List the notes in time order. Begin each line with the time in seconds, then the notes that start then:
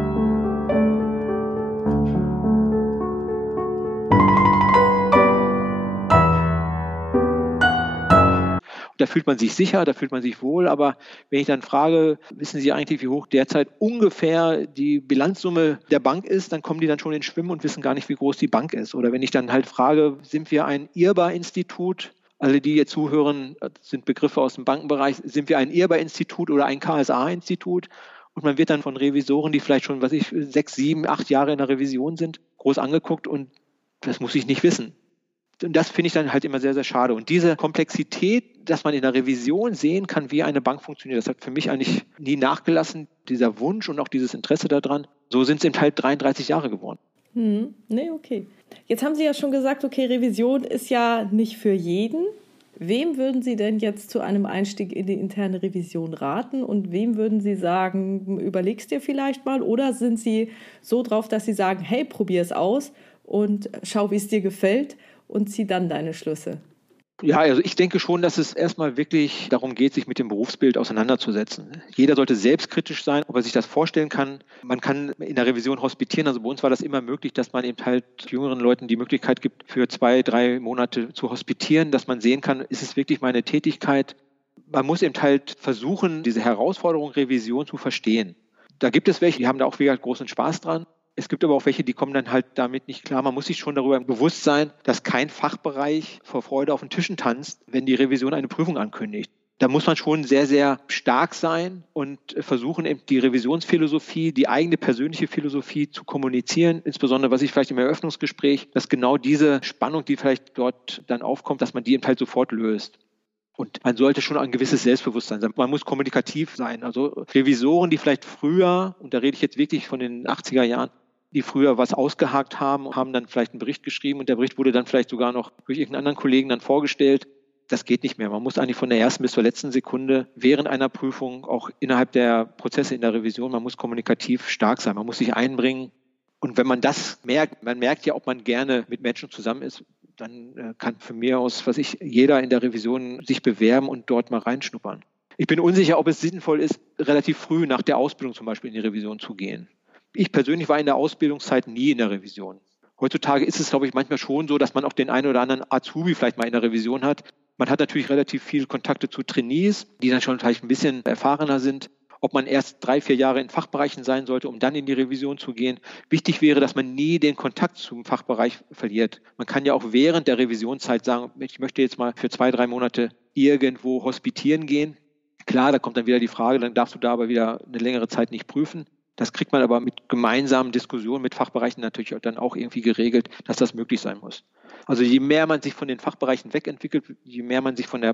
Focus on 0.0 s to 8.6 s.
Already playing: D2 G3 E5
0.16 A3
0.44 G4
0.69 A3 D5
1.00 A4
1.28 G4
1.56 A4
1.86 D2
2.15 F#3
2.44 A3
2.72 A4
3.01 F#4
3.28 A4
3.57 F#4
3.85 A4
4.10 G1 G2 B5
4.20 C6
4.28 B5
4.37 C6
4.45 B5
4.53 C6
4.61 B5
4.69 C6
4.74 B4 B5
5.12 B3 G4 D5 B5 D6
6.10 E2 E5 B5 E6
7.14 B3 G4
7.61 F#5 F#6
8.10 F#1 F#2 E5 E6